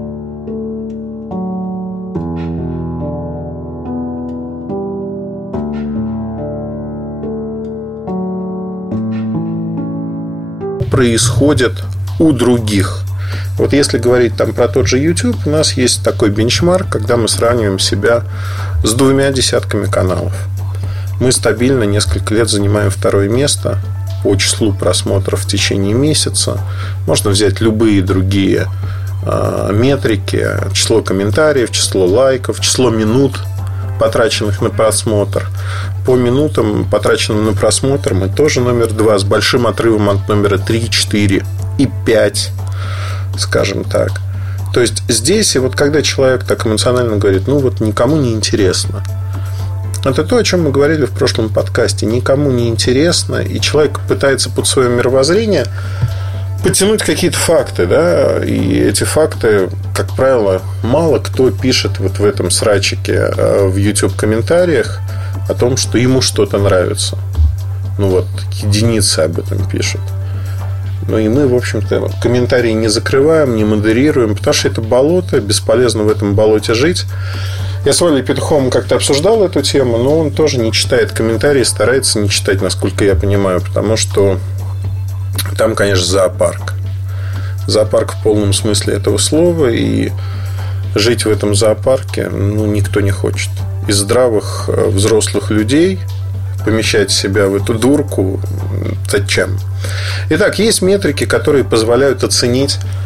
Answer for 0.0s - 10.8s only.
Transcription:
0, 0, Header, 1, 2, 480
1, 0, Start_track
1, 0, Key_signature, 2, "major"
1, 0, Tempo, 845070
1, 1226, Time_signature, 4, 2, 24, 8
1, 6136, End_track
2, 0, Start_track
2, 0, Title_t, "Felt piano"
2, 0, Program_c, 0, 0
2, 0, Control_c, 0, 64, 127
2, 0, Note_on_c, 0, 38, 50
2, 0, Note_on_c, 0, 45, 44
2, 0, Note_on_c, 0, 50, 39
2, 268, Note_on_c, 0, 57, 43
2, 480, Note_off_c, 0, 45, 0
2, 724, Note_off_c, 0, 50, 0
2, 743, Note_on_c, 0, 54, 44
2, 1201, Note_off_c, 0, 38, 0
2, 1204, Note_off_c, 0, 57, 0
2, 1210, Note_off_c, 0, 54, 0
2, 1222, Note_on_c, 0, 40, 55
2, 1232, Control_c, 0, 64, 0
2, 1331, Control_c, 0, 64, 127
2, 1465, Note_on_c, 0, 47, 45
2, 1704, Note_on_c, 0, 50, 45
2, 2188, Note_on_c, 0, 59, 47
2, 2402, Note_off_c, 0, 47, 0
2, 2642, Note_off_c, 0, 50, 0
2, 2665, Note_on_c, 0, 55, 48
2, 3121, Note_off_c, 0, 40, 0
2, 3124, Note_off_c, 0, 59, 0
2, 3131, Note_off_c, 0, 55, 0
2, 3144, Note_on_c, 0, 38, 62
2, 3153, Control_c, 0, 64, 0
2, 3244, Control_c, 0, 64, 127
2, 3382, Note_on_c, 0, 45, 44
2, 3623, Note_on_c, 0, 50, 49
2, 4106, Note_on_c, 0, 57, 46
2, 4321, Note_off_c, 0, 45, 0
2, 4562, Note_off_c, 0, 50, 0
2, 4585, Note_on_c, 0, 54, 50
2, 5042, Note_off_c, 0, 38, 0
2, 5043, Note_off_c, 0, 57, 0
2, 5051, Note_off_c, 0, 54, 0
2, 5063, Note_on_c, 0, 45, 60
2, 5074, Control_c, 0, 64, 0
2, 5165, Control_c, 0, 64, 127
2, 5307, Note_on_c, 0, 52, 48
2, 5551, Note_on_c, 0, 61, 49
2, 6024, Note_on_c, 0, 67, 50
2, 6136, Note_off_c, 0, 45, 0
2, 6136, Note_off_c, 0, 52, 0
2, 6136, Note_off_c, 0, 61, 0
2, 6136, Note_off_c, 0, 67, 0
2, 6136, End_track
0, 0, End_of_file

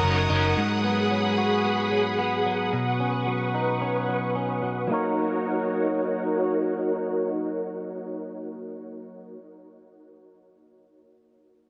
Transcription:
0, 0, Header, 1, 5, 480
1, 0, Start_track
1, 0, Key_signature, 6, "major"
1, 0, Tempo, 540541
1, 503, Time_signature, 4, 2, 24, 8
1, 10387, End_track
2, 0, Start_track
2, 0, Title_t, "String machine"
2, 0, Program_c, 0, 50
2, 0, Note_on_c, 0, 70, 78
2, 0, Note_on_c, 0, 78, 70
2, 0, Note_on_c, 0, 85, 69
2, 0, Note_on_c, 0, 87, 95
2, 470, Note_off_c, 0, 85, 0
2, 471, Note_off_c, 0, 70, 0
2, 508, Note_on_c, 0, 68, 77
2, 510, Note_on_c, 0, 83, 73
2, 2406, Note_off_c, 0, 68, 0
2, 2407, Note_off_c, 0, 83, 0
2, 2427, Note_on_c, 0, 71, 76
2, 2427, Note_on_c, 0, 85, 62
2, 4311, Note_off_c, 0, 78, 0
2, 4311, Note_off_c, 0, 87, 0
2, 4326, Note_off_c, 0, 71, 0
2, 4326, Note_off_c, 0, 85, 0
2, 4341, Note_on_c, 0, 66, 68
2, 4341, Note_on_c, 0, 78, 76
2, 4342, Note_on_c, 0, 63, 72
2, 4342, Note_on_c, 0, 70, 61
2, 4342, Note_on_c, 0, 73, 62
2, 8279, Note_off_c, 0, 66, 0
2, 8279, Note_off_c, 0, 78, 0
2, 8280, Note_off_c, 0, 63, 0
2, 8280, Note_off_c, 0, 70, 0
2, 8280, Note_off_c, 0, 73, 0
2, 10387, End_track
3, 0, Start_track
3, 0, Title_t, "Overdriven electric guitar"
3, 0, Program_c, 1, 29
3, 0, Note_on_c, 1, 54, 83
3, 0, Note_on_c, 1, 61, 76
3, 0, Note_on_c, 1, 63, 69
3, 0, Note_on_c, 1, 70, 87
3, 244, Note_off_c, 1, 70, 0
3, 255, Note_on_c, 1, 70, 49
3, 266, Note_off_c, 1, 61, 0
3, 270, Note_off_c, 1, 63, 0
3, 274, Note_on_c, 1, 63, 46
3, 289, Note_on_c, 1, 61, 43
3, 499, Note_off_c, 1, 70, 0
3, 509, Note_off_c, 1, 63, 0
3, 516, Note_off_c, 1, 61, 0
3, 960, Note_off_c, 1, 54, 0
3, 10387, End_track
4, 0, Start_track
4, 0, Title_t, "Clean electric guitar"
4, 0, Program_c, 2, 27
4, 0, Note_on_c, 2, 54, 72
4, 0, Note_on_c, 2, 63, 49
4, 0, Note_on_c, 2, 73, 54
4, 26, Note_on_c, 2, 70, 51
4, 262, Note_off_c, 2, 63, 0
4, 265, Note_on_c, 2, 63, 54
4, 507, Note_on_c, 2, 44, 70
4, 533, Note_off_c, 2, 54, 0
4, 553, Note_off_c, 2, 70, 0
4, 554, Note_off_c, 2, 73, 0
4, 744, Note_off_c, 2, 63, 0
4, 748, Note_on_c, 2, 59, 55
4, 985, Note_on_c, 2, 54, 52
4, 1226, Note_on_c, 2, 66, 58
4, 1461, Note_off_c, 2, 59, 0
4, 1464, Note_on_c, 2, 59, 52
4, 1699, Note_off_c, 2, 54, 0
4, 1702, Note_on_c, 2, 54, 46
4, 1937, Note_off_c, 2, 59, 0
4, 1941, Note_on_c, 2, 59, 53
4, 2181, Note_off_c, 2, 54, 0
4, 2185, Note_on_c, 2, 54, 51
4, 2419, Note_off_c, 2, 44, 0
4, 2423, Note_on_c, 2, 47, 67
4, 2660, Note_off_c, 2, 59, 0
4, 2664, Note_on_c, 2, 61, 49
4, 2901, Note_off_c, 2, 54, 0
4, 2904, Note_on_c, 2, 54, 56
4, 3144, Note_off_c, 2, 66, 0
4, 3148, Note_on_c, 2, 63, 55
4, 3382, Note_off_c, 2, 61, 0
4, 3386, Note_on_c, 2, 61, 50
4, 3624, Note_off_c, 2, 54, 0
4, 3627, Note_on_c, 2, 54, 43
4, 3861, Note_off_c, 2, 61, 0
4, 3864, Note_on_c, 2, 61, 47
4, 4103, Note_off_c, 2, 54, 0
4, 4107, Note_on_c, 2, 54, 45
4, 4329, Note_off_c, 2, 54, 0
4, 4329, Note_on_c, 2, 54, 65
4, 4343, Note_off_c, 2, 47, 0
4, 4346, Note_on_c, 2, 58, 62
4, 4358, Note_off_c, 2, 61, 0
4, 4362, Note_off_c, 2, 63, 0
4, 4362, Note_on_c, 2, 63, 70
4, 4374, Note_on_c, 2, 70, 69
4, 4385, Note_on_c, 2, 73, 79
4, 8303, Note_off_c, 2, 54, 0
4, 8320, Note_off_c, 2, 58, 0
4, 8335, Note_off_c, 2, 63, 0
4, 8348, Note_off_c, 2, 70, 0
4, 8358, Note_off_c, 2, 73, 0
4, 10387, End_track
5, 0, Start_track
5, 0, Title_t, "Picked electric bass"
5, 0, Program_c, 3, 34
5, 28, Note_on_c, 3, 30, 78
5, 237, Note_off_c, 3, 30, 0
5, 270, Note_on_c, 3, 30, 90
5, 479, Note_off_c, 3, 30, 0
5, 10387, End_track
0, 0, End_of_file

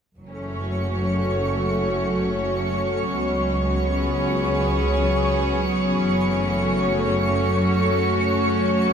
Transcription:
0, 0, Header, 1, 6, 480
1, 0, Start_track
1, 0, Key_signature, 3, "minor"
1, 0, Tempo, 967742
1, 93, Time_signature, 3, 2, 24, 8
1, 4429, End_track
2, 0, Start_track
2, 0, Title_t, "Synth texture"
2, 0, Program_c, 0, 99
2, 77, Note_on_c, 0, 85, 81
2, 4429, Note_off_c, 0, 85, 0
2, 4429, End_track
3, 0, Start_track
3, 0, Title_t, "String section"
3, 0, Program_c, 1, 48
3, 93, Note_on_c, 1, 54, 59
3, 140, Note_on_c, 1, 61, 70
3, 156, Note_on_c, 1, 57, 55
3, 262, Note_on_c, 1, 73, 66
3, 298, Note_on_c, 1, 66, 53
3, 1532, Note_off_c, 1, 57, 0
3, 1555, Note_on_c, 1, 59, 68
3, 1931, Note_on_c, 1, 68, 70
3, 2110, Note_off_c, 1, 66, 0
3, 3118, Note_on_c, 1, 57, 67
3, 3167, Note_on_c, 1, 66, 72
3, 3519, Note_off_c, 1, 68, 0
3, 3544, Note_off_c, 1, 59, 0
3, 4413, Note_off_c, 1, 57, 0
3, 4429, Note_off_c, 1, 54, 0
3, 4429, Note_off_c, 1, 61, 0
3, 4429, Note_off_c, 1, 66, 0
3, 4429, Note_off_c, 1, 73, 0
3, 4429, End_track
4, 0, Start_track
4, 0, Title_t, "Synth drone"
4, 0, Program_c, 2, 95
4, 76, Note_on_c, 2, 54, 61
4, 78, Note_on_c, 2, 66, 70
4, 4429, Note_off_c, 2, 54, 0
4, 4429, Note_off_c, 2, 66, 0
4, 4429, End_track
5, 0, Start_track
5, 0, Title_t, "Cello"
5, 0, Program_c, 3, 42
5, 101, Note_on_c, 3, 52, 70
5, 566, Note_on_c, 3, 54, 67
5, 573, Note_off_c, 3, 52, 0
5, 1037, Note_on_c, 3, 57, 85
5, 1044, Note_off_c, 3, 54, 0
5, 1515, Note_on_c, 3, 56, 82
5, 1523, Note_off_c, 3, 57, 0
5, 2009, Note_on_c, 3, 54, 75
5, 2016, Note_off_c, 3, 56, 0
5, 2485, Note_off_c, 3, 54, 0
5, 2488, Note_on_c, 3, 54, 88
5, 2958, Note_on_c, 3, 52, 83
5, 2966, Note_off_c, 3, 54, 0
5, 3455, Note_on_c, 3, 54, 80
5, 3462, Note_off_c, 3, 52, 0
5, 3925, Note_off_c, 3, 54, 0
5, 3927, Note_on_c, 3, 57, 93
5, 4405, Note_on_c, 3, 59, 93
5, 4412, Note_off_c, 3, 57, 0
5, 4429, Note_off_c, 3, 59, 0
5, 4429, End_track
6, 0, Start_track
6, 0, Title_t, "Double bass section"
6, 0, Program_c, 4, 48
6, 81, Note_on_c, 4, 30, 64
6, 1503, Note_off_c, 4, 30, 0
6, 1529, Note_on_c, 4, 37, 64
6, 2947, Note_off_c, 4, 37, 0
6, 2978, Note_on_c, 4, 30, 69
6, 4392, Note_off_c, 4, 30, 0
6, 4412, Note_on_c, 4, 37, 71
6, 4429, Note_off_c, 4, 37, 0
6, 4429, End_track
0, 0, End_of_file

